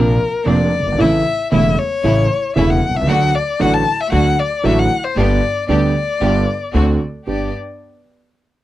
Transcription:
Already playing: grand piano A#1 A#2 C3 F3 A#3 D4, upright bass A#1, string section A#3 C4 D4, violin A#4
0.46 grand piano F1 F2 C3 F3 A#3 D4, upright bass F1, string section A#3 C4 D4, violin D5
0.79 grand piano F#1, upright bass F#1
0.86 grand piano G1, upright bass G1
0.92 grand piano G#1, upright bass G#1
0.98 grand piano A1 A2 C#3 E3 A3 E4, upright bass A1, string section A3 C#4 E4, violin E5
1.51 grand piano E1 E2 C#3 E3 A3 E4, upright bass E1, string section A3 C#4 E4, violin E5
1.78 violin C#5
2.03 upright bass A1, grand piano A1 A2 C#3 E3 A3 E4, string section A3 C#4 E4
2.56 upright bass E1, grand piano E1 E2 C#3 E3 A3 E4, string section A3 C#4 E4, violin E5
2.70 violin F#5
2.89 upright bass B1, grand piano B1
2.94 grand piano C2, upright bass C2, violin E5
3.01 grand piano C#2, upright bass C#2
3.07 grand piano D2 D3 F#3 A3 F#4, upright bass D2, string section A3 D4 F#4, violin F#5
3.35 violin D5
3.60 upright bass A1, grand piano A1 A2 D3 F#3 A3 F#4, string section A3 D4 F#4, violin F#5
3.74 violin A5
4.00 violin E5
4.11 grand piano D2 D3 F#3 A3 F#4, upright bass D2, string section A3 D4 F#4, violin F#5
4.39 violin D5
4.63 grand piano A1 A2 D3 F#3 A3 F#4, upright bass A1, string section A3 D4 F#4, violin E5
4.79 violin F#5
5.04 violin C5
5.16 upright bass G1, grand piano G1 G2 D3 G3 B3 G4, string section B3 D4 G4, violin D5
5.68 upright bass D2, grand piano D2 D3 G3 B3 G4, string section B3 D4 G4, violin D5
6.21 upright bass G1, grand piano G1 G2 D3 G3 B3 G4, string section B3 D4 G4
6.74 grand piano D2 D3 A3 C4 F#4, upright bass D2, string section C4 D4 F#4
7.27 upright bass G1, grand piano G2 B3 D4 G4, string section B3 D4 G4, violin D5

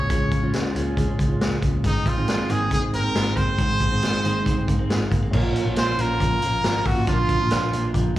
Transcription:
Already playing: clean electric guitar G#3 C#4, trumpet C#5
0.09 picked electric bass C#2, steel-string acoustic guitar C#3 G#3 C#4 F4, clean electric guitar C#3, kick, closed hi-hat
0.31 picked electric bass C#2, clean electric guitar C#4, kick, closed hi-hat
0.43 steel-string acoustic guitar C#3 G#3 C#4 F4
0.53 clean electric guitar G#3, snare, closed hi-hat
0.75 picked electric bass C#2, steel-string acoustic guitar C#3 G#3 C#4 F4, clean electric guitar C#4, closed hi-hat
0.97 clean electric guitar G#3, kick, closed hi-hat
1.07 steel-string acoustic guitar G#3 C#4 F4
1.18 picked electric bass C#2, clean electric guitar C#4, kick, closed hi-hat
1.28 steel-string acoustic guitar G#3 C#4 F4
1.41 picked electric bass C#2, clean electric guitar G#3, snare, closed hi-hat
1.62 picked electric bass C#2, clean electric guitar C#4, kick, closed hi-hat
1.84 picked electric bass G#1, clean electric guitar G#2, steel-string acoustic guitar D#3 G#3 C4 D#4, trumpet D#4, kick, closed hi-hat
2.06 picked electric bass G#1, clean electric guitar C4, trumpet F4, kick, closed hi-hat
2.16 steel-string acoustic guitar G#2 D#3 G#3 C4 D#4
2.28 clean electric guitar G#3, snare, closed hi-hat
2.48 picked electric bass G#1, steel-string acoustic guitar G#2 D#3 G#3 C4 D#4, clean electric guitar C4, trumpet G#4, closed hi-hat
2.71 clean electric guitar G#3, trumpet G#4, kick, closed hi-hat
2.81 steel-string acoustic guitar G#3 C4 D#4
2.93 picked electric bass G#1, clean electric guitar C4, trumpet A#4, closed hi-hat
3.02 steel-string acoustic guitar G#3 C4 D#4
3.15 picked electric bass G#1, clean electric guitar G#3, snare, closed hi-hat
3.36 picked electric bass G#1, clean electric guitar C4, trumpet C5, kick, closed hi-hat
3.58 picked electric bass G#1, clean electric guitar G#2, steel-string acoustic guitar D#3 G#3 C4 D#4, kick, closed hi-hat
3.80 picked electric bass G#1, clean electric guitar C4, kick, closed hi-hat
3.91 steel-string acoustic guitar G#2 D#3 G#3 C4 D#4
4.02 clean electric guitar G#3, snare, closed hi-hat
4.23 picked electric bass G#1, steel-string acoustic guitar G#2 D#3 G#3 C4 D#4, clean electric guitar C4, closed hi-hat
4.46 clean electric guitar G#3, kick, closed hi-hat
4.58 steel-string acoustic guitar G#3 C4 D#4
4.68 picked electric bass G#1, clean electric guitar A#3, kick, closed hi-hat
4.79 steel-string acoustic guitar G#3 C4 D#4, clean electric guitar C4
4.89 picked electric bass G#1, clean electric guitar G#3, snare, closed hi-hat
5.12 picked electric bass G#1, clean electric guitar A#3, kick, closed hi-hat
5.23 clean electric guitar C4
5.31 picked electric bass A#1, clean electric guitar A#2 F4, steel-string acoustic guitar A#2 F3 A#3 C#4 F4, upright piano C#4 F4 A#4, kick, crash
5.55 clean electric guitar C#4, closed hi-hat
5.66 picked electric bass A#1, steel-string acoustic guitar A#3 C#4 F4
5.76 picked electric bass A#1, clean electric guitar F4, trumpet C5, snare, closed hi-hat
5.97 picked electric bass A#1, steel-string acoustic guitar F3 A#3 C#4 F4, clean electric guitar C#4, trumpet A#4, closed hi-hat
6.20 picked electric bass A#1, clean electric guitar F3, kick, closed hi-hat
6.42 picked electric bass A#1, steel-string acoustic guitar F3 A#3 C#4 F4, clean electric guitar F4, closed hi-hat
6.63 picked electric bass G#1, steel-string acoustic guitar F3 A#3 C#4 F4, clean electric guitar C#4, snare, closed hi-hat
6.85 picked electric bass G#1, clean electric guitar A#3, trumpet F#4, kick, open hi-hat
6.96 steel-string acoustic guitar A#3 C#4 F4
7.06 picked electric bass A#1, steel-string acoustic guitar A#2 F3 A#3 D4 F4, clean electric guitar A#2 F4, upright piano D4 F4, trumpet F4, kick, closed hi-hat
7.11 upright piano A#4
7.29 clean electric guitar D4, kick, closed hi-hat
7.39 picked electric bass A#1, steel-string acoustic guitar A#3 D4 F4
7.51 picked electric bass A#1, clean electric guitar F4, snare, closed hi-hat
7.71 picked electric bass A#1, steel-string acoustic guitar F3 A#3 D4 F4, clean electric guitar D4, closed hi-hat
7.94 picked electric bass A#1, clean electric guitar F3, kick, closed hi-hat
8.15 steel-string acoustic guitar F3

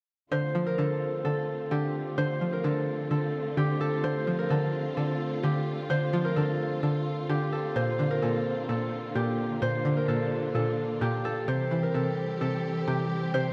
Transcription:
0.32 synth pluck D3, string section D3 A3 C4 F4, harp C5
0.55 synth pluck F3
0.66 harp A#4
0.78 synth pluck D3, harp A4
1.25 synth pluck D3, harp A4
1.71 synth pluck D3, harp G4
2.18 synth pluck D3, harp C5
2.41 synth pluck F3
2.53 harp A#4
2.64 synth pluck D3, harp A4
3.11 synth pluck D3, harp A4
3.57 synth pluck D3, harp G4
3.81 harp A4
4.04 synth pluck D3, harp C5
4.27 synth pluck F3
4.39 harp A#4
4.50 synth pluck D3, harp A4
4.97 synth pluck D3, harp A4
5.43 synth pluck D3, harp G4
5.90 synth pluck D3, harp C5
6.13 synth pluck F3
6.25 harp A#4
6.36 synth pluck D3, harp A4
6.83 synth pluck D3, harp A4
7.29 synth pluck D3, harp G4
7.53 harp A4
7.76 synth pluck A#2, string section D3 A#3 C4, harp C5
7.99 synth pluck D3
8.11 harp A#4
8.22 synth pluck A#2, harp A4
8.69 synth pluck A#2, harp A4
9.15 synth pluck A#2, harp G4
9.62 synth pluck A#2, string section D4, harp C5
9.85 synth pluck D3
9.97 harp A#4
10.08 synth pluck A#2, harp A4
10.55 synth pluck A#2, harp A4
11.01 synth pluck A#2, harp G4
11.25 harp A4
11.48 synth pluck C3, string section E3 G3 C4 G4, harp C5
11.71 synth pluck E3
11.83 harp A#4
11.94 synth pluck C3, harp A4
12.41 synth pluck C3, harp A4
12.87 synth pluck C3, harp G4
13.34 synth pluck C3, harp C5

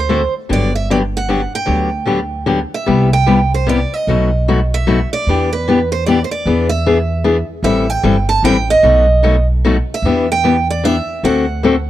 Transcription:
Already playing: upright bass D2
0.00 steel-string acoustic guitar C5
0.09 steel-string acoustic guitar D3 A3 C4 F#4 A4
0.49 upright bass G1, steel-string acoustic guitar D3 F#3 B3 D4 G4 D5
0.75 steel-string acoustic guitar E5
0.90 steel-string acoustic guitar D3 F#3 B3 D4 G4 D5
1.17 steel-string acoustic guitar F#5
1.28 steel-string acoustic guitar D3 F#3 B3 D4 G4
1.55 steel-string acoustic guitar G5
1.66 upright bass D2, steel-string acoustic guitar D3 F#3 B3 D4 G4
2.05 steel-string acoustic guitar D3 F#3 B3 D4 G4
2.46 steel-string acoustic guitar D3 F#3 B3 D4 G4
2.74 steel-string acoustic guitar E5
2.86 upright bass C2, steel-string acoustic guitar C3 G3 B3 E4 G4
3.13 steel-string acoustic guitar G5
3.26 steel-string acoustic guitar C3 G3 B3 E4 G4
3.54 steel-string acoustic guitar C5
3.67 steel-string acoustic guitar C3 G3 B3 E4 G4 D5
3.94 steel-string acoustic guitar D#5
4.07 upright bass B1, steel-string acoustic guitar B2 F#3 A3 D#4 F#4
4.48 steel-string acoustic guitar B2 F#3 A3 D#4 F#4
4.74 steel-string acoustic guitar E5
4.87 steel-string acoustic guitar B2 F#3 A3 D#4 F#4
5.13 steel-string acoustic guitar D5
5.27 upright bass E2, steel-string acoustic guitar E3 B3 D4 G4
5.53 steel-string acoustic guitar B4
5.68 steel-string acoustic guitar E3 B3 D4 G4
5.92 steel-string acoustic guitar C5
6.06 steel-string acoustic guitar E3 B3 D4 G4 D5
6.24 steel-string acoustic guitar C5
6.31 steel-string acoustic guitar D5
6.46 upright bass E2, steel-string acoustic guitar E3 B3 D4 G#4
6.69 steel-string acoustic guitar E5
6.86 steel-string acoustic guitar E3 B3 D4 G#4
7.24 steel-string acoustic guitar E3 B3 D4 G#4
7.63 upright bass A1, steel-string acoustic guitar E3 G3 C4 E4 A4 E5
7.90 steel-string acoustic guitar G5
8.03 upright bass G1, steel-string acoustic guitar E3 G3 C4 E4 A4
8.29 steel-string acoustic guitar A5
8.43 upright bass A1, steel-string acoustic guitar E3 G3 C4 E4 A4 G5
8.70 steel-string acoustic guitar D#5
8.83 upright bass B1, steel-string acoustic guitar B2 F#3 A3 D#4 F#4
9.23 steel-string acoustic guitar B2 F#3 A3 D#4 F#4
9.65 steel-string acoustic guitar B2 F#3 A3 D#4 F#4
9.94 steel-string acoustic guitar E5
10.02 upright bass E2, steel-string acoustic guitar E3 B3 D4 G4
10.32 steel-string acoustic guitar G5
10.44 steel-string acoustic guitar E3 B3 D4 G4
10.70 steel-string acoustic guitar D5
10.84 steel-string acoustic guitar E3 B3 D4 G4 E5
11.23 upright bass D2, steel-string acoustic guitar D3 A3 C4 F#4 A4 F#5
11.63 steel-string acoustic guitar D3 A3 C4 F#4 A4

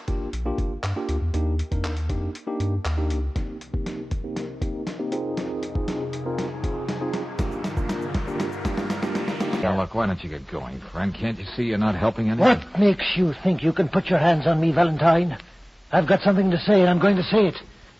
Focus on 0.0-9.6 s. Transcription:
0.08 analog synth bass G1, tine electric piano A#3 D4 F4 G4, kick, closed hi-hat
0.33 analog synth bass A#1, closed hi-hat
0.46 tine electric piano A#3 D4 F4 G4
0.58 analog synth bass G1, kick, closed hi-hat
0.84 analog synth bass G2, clap, closed hi-hat
0.96 tine electric piano A#3 D4 F4 G4
1.09 analog synth bass D2, closed hi-hat
1.21 analog synth bass E2
1.34 analog synth bass D#2, tine electric piano A#3 D4 D#4 G4, closed hi-hat
1.59 closed hi-hat
1.72 analog synth bass F2, tine electric piano A#3 D4 D#4 A#4, kick, closed hi-hat
1.84 analog synth bass D#2, clap, closed hi-hat
1.97 closed hi-hat
2.09 analog synth bass F2, tine electric piano A#3 D4 D#4 G4, kick, closed hi-hat
2.35 closed hi-hat
2.47 tine electric piano A#3 D4 D#4 G4
2.60 analog synth bass G2, closed hi-hat
2.85 analog synth bass D#2, clap, closed hi-hat
2.98 tine electric piano A#3 D4 D#4 G4
3.10 analog synth bass C#2, closed hi-hat
3.35 ambient pad C2 C3 D#4 A#4, tine electric piano A#3 C4 D#4 G4, kick, snare, closed hi-hat, riser
3.61 closed hi-hat
3.73 tine electric piano A#3 C4 D#4 G4, kick
3.86 snare, closed hi-hat
4.11 kick, closed hi-hat
4.24 tine electric piano A#3 C4 D#4 G4
4.36 snare, closed hi-hat
4.61 tine electric piano A#3 C4 D#4 G4, kick, closed hi-hat
4.87 snare, closed hi-hat
4.99 tine electric piano A#3 C4 D#4 G4
5.12 ambient pad F2 G#4, tine electric piano C4 D#4 F4 G#4, closed hi-hat
5.37 snare, closed hi-hat
5.63 closed hi-hat
5.75 tine electric piano C4 D#4 F4 G#4, kick
5.88 snare, closed hi-hat
6.13 closed hi-hat
6.25 tine electric piano C4 D#4 F4 A#4
6.38 snare, closed hi-hat
6.63 tine electric piano C4 D#4 F4 G#4, kick, closed hi-hat
6.89 snare, closed hi-hat
7.01 tine electric piano C4 D#4 F4 G#4
7.14 snare, closed hi-hat
7.39 ambient pad G2 D3 F4 A#4, tine electric piano A#3 D4 F4 G4, kick, snare, closed hi-hat, shaker
7.52 shaker
7.64 snare, closed hi-hat, shaker
7.77 tine electric piano A#3 D4 F4 A#4, kick, shaker
7.89 snare, closed hi-hat, shaker
8.02 shaker
8.14 kick, snare, closed hi-hat
8.27 tine electric piano A#3 D4 F4 G4, shaker
8.40 snare, closed hi-hat, shaker
8.52 shaker
8.65 tine electric piano A#3 D4 F4 G4, kick, snare, closed hi-hat, shaker
8.78 snare, shaker
8.90 snare, closed hi-hat, shaker
9.03 tine electric piano A#3 D4 F4 G4, snare, shaker
9.15 snare, closed hi-hat, shaker
9.28 snare, shaker
9.40 ambient pad D#2 D#3 G4 D5, tine electric piano A#3 D4 D#4 G4, snare, closed hi-hat, shaker
9.53 snare, shaker

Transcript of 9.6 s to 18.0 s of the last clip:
Now, look, why don't you get going, friend? Can't you see you're not helping anyone? What makes you think you can put your hands on me, Valentine? I've got something to say, and I'm going to say it.